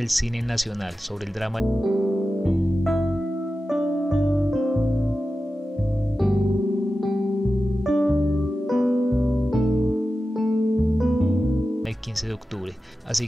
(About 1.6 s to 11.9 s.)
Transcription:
1.60 1.77 B1 medium
1.60 1.81 A3 medium
1.60 2.47 B3 medium
1.60 2.47 D4 medium
1.60 1.86 A4 medium
1.60 2.47 B4 medium
1.60 2.46 D5 loud
1.83 2.42 G3 medium
1.83 2.40 G4 medium
2.45 3.14 F#1 loud
2.45 3.66 F#3 medium
2.45 3.66 C4 medium
2.45 2.87 E4 medium
2.86 3.67 E4 medium
2.86 3.72 E5 loud
3.70 4.09 D4 medium
3.70 4.08 D5 medium
4.11 4.46 G1 medium
4.11 4.51 D4 medium
4.11 4.50 D5 medium
4.53 5.75 C4 medium
4.53 5.74 C5 medium
4.53 muted fingered electric bass stroke soft
4.76 5.10 A1 medium
5.78 6.13 G#1 medium
6.19 6.54 G1 loud
6.19 7.00 G3 medium
6.19 6.77 A3 medium
6.19 6.77 B3 medium
6.19 6.77 F#4 medium
6.19 6.99 G4 loud
7.03 7.83 G3 medium
7.03 7.89 G4 medium
7.45 7.79 B1 medium
7.86 8.67 D4 medium
7.86 8.72 D5 loud
7.86 muted fingered electric bass stroke soft
8.09 8.44 D2 medium
8.69 9.31 B3 medium
8.69 9.30 B4 loud
9.12 9.46 C2 medium
9.53 9.88 B1 loud
9.53 10.33 A3 medium
9.53 11.20 C4 medium
9.53 11.20 D#4 medium
9.53 10.35 A4 loud
10.36 10.97 A3 medium
10.36 11.02 A4 medium
10.78 11.13 D#2 medium
11.00 11.85 B3 medium
11.00 11.85 B4 medium
11.20 11.39 F#2 loud
11.20 11.58 A3 soft
11.20 11.58 C4 soft
11.20 11.58 D#4 medium
11.43 11.58 C2 medium

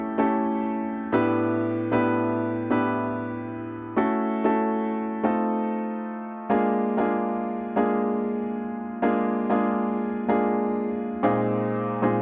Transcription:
0.00 0.18 A3 medium
0.00 0.18 C#4 medium
0.00 0.19 E4 medium
0.00 0.19 G4 medium
0.00 0.19 A4 medium
0.18 1.13 A3 medium
0.18 1.13 C#4 medium
0.18 1.12 E4 medium
0.18 1.12 G4 medium
0.18 1.14 A4 loud
1.12 1.76 A2 loud
1.12 1.76 B3 medium
1.12 1.76 D4 medium
1.12 1.76 E4 medium
1.12 1.77 G4 medium
1.12 1.77 B4 loud
1.92 2.52 A2 medium
1.92 2.52 B3 medium
1.92 2.52 D4 medium
1.92 2.52 E4 medium
1.92 2.52 G4 medium
1.92 2.52 B4 loud
2.70 3.67 A2 medium
2.70 3.67 B3 medium
2.70 3.67 D4 medium
2.70 3.67 E4 medium
2.70 3.67 G4 medium
2.70 3.67 B4 medium
3.97 4.33 A3 medium
3.97 4.33 C#4 medium
3.97 4.33 E4 medium
3.97 4.33 F#4 medium
3.97 4.33 A4 loud
4.44 5.04 A3 medium
4.44 5.05 C#4 medium
4.44 5.05 E4 medium
4.44 5.05 F#4 medium
4.44 5.05 A4 medium
5.23 6.19 A3 medium
5.23 6.20 C4 medium
5.23 6.20 D#4 medium
5.23 6.20 F4 medium
5.23 6.20 A4 medium
6.50 6.86 G#3 medium
6.50 6.86 A#3 medium
6.50 6.86 D4 medium
6.50 6.86 F4 medium
6.50 6.86 G#4 loud
6.97 7.57 G#3 medium
6.97 7.57 A#3 medium
6.97 7.57 D4 medium
6.97 7.58 F4 medium
6.97 7.58 G#4 medium
7.76 8.72 G#3 medium
7.76 8.72 A#3 medium
7.76 8.72 D4 medium
7.76 8.73 F4 medium
7.76 8.73 G#4 medium
9.02 9.38 G#3 medium
9.02 9.38 A#3 medium
9.02 9.39 D4 medium
9.02 9.39 F4 medium
9.02 9.39 G#4 loud
9.49 10.10 G#3 medium
9.49 10.10 A#3 medium
9.49 10.10 D4 medium
9.49 10.10 F4 medium
9.49 10.10 G#4 loud
10.28 11.22 G#3 medium
10.28 11.23 A#3 medium
10.28 11.24 D4 medium
10.28 11.23 F4 medium
10.28 11.23 G#4 medium
11.23 11.86 A#2 medium
11.23 11.87 G#3 medium
11.23 11.87 C4 medium
11.23 11.87 D#4 medium
11.23 11.87 F4 medium
11.23 11.87 G#4 loud
12.02 12.21 A#2 medium
12.02 12.21 G#3 medium
12.02 12.21 C4 medium
12.02 12.21 D#4 medium
12.02 12.21 F4 medium
12.02 12.21 G#4 medium

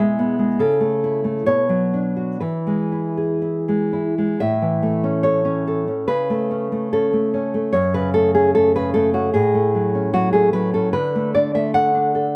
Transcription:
0.00 0.57 B2 medium
0.00 0.38 G#3 medium
0.00 0.60 E4 medium
0.00 0.60 G#4 medium
0.00 0.56 E5 loud
0.19 0.60 B3 medium
0.39 0.60 G#3 soft
0.59 1.44 C#3 medium
0.59 1.43 A4 medium
0.80 1.23 A3 medium
1.04 1.46 E4 medium
1.24 1.47 A3 soft
1.46 2.39 B2 medium
1.46 2.37 C#5 medium
1.69 2.41 F#3 medium
1.94 2.42 D4 soft
2.16 2.41 F#4 soft
2.40 4.36 E3 medium
2.40 3.88 B4 medium
2.67 3.67 G#3 soft
2.92 3.41 E4 soft
3.17 4.40 G#4 soft
3.42 3.92 E4 soft
3.68 4.17 G#3 soft
3.93 4.40 E4 soft
4.18 4.40 G#3 soft
4.40 6.04 A2 medium
4.40 5.21 E5 medium
4.62 5.86 E3 medium
4.83 6.07 A3 medium
5.04 5.44 C#4 medium
5.23 5.66 A4 medium
5.23 6.04 C#5 medium
5.45 5.86 C#4 medium
5.67 6.08 A4 medium
5.88 6.08 C#4 soft
6.08 7.70 C#3 medium
6.08 6.89 B4 medium
6.30 6.71 A3 soft
6.51 6.91 C#4 soft
6.72 7.12 A3 soft
6.93 7.33 C#4 medium
6.93 7.71 A4 medium
7.13 7.53 A3 medium
7.34 7.74 C#4 medium
7.54 7.74 A3 soft
7.73 9.29 F#2 medium
7.73 7.93 C#5 medium
7.94 8.74 C#3 medium
7.94 8.13 B4 medium
8.14 8.54 A3 soft
8.14 8.34 A4 medium
8.35 9.12 C#4 medium
8.35 8.54 G#4 medium
8.55 8.94 A3 medium
8.55 8.74 A4 medium
8.75 9.34 C#3 medium
8.75 8.93 B4 medium
8.94 9.34 A3 medium
8.94 9.14 A4 medium
9.14 9.33 C#4 soft
9.14 9.33 F#4 medium
9.34 10.90 A2 medium
9.34 10.11 G#4 medium
9.55 10.32 A3 medium
9.75 10.12 F#3 soft
9.95 10.73 C#4 soft
10.13 10.52 F#3 medium
10.13 10.32 F#4 medium
10.33 10.93 A3 soft
10.33 10.53 G#4 medium
10.53 10.94 F#3 medium
10.53 10.73 B4 medium
10.74 10.94 C#4 soft
10.74 10.93 A4 medium
10.93 12.35 D3 medium
10.93 11.32 B4 medium
11.15 11.53 A3 medium
11.35 11.93 D4 soft
11.35 11.55 D5 medium
11.55 12.35 A3 medium
11.55 11.74 E5 medium
11.74 12.14 A4 medium
11.74 12.35 F#5 medium
11.95 12.34 D4 soft
12.15 12.35 A4 medium

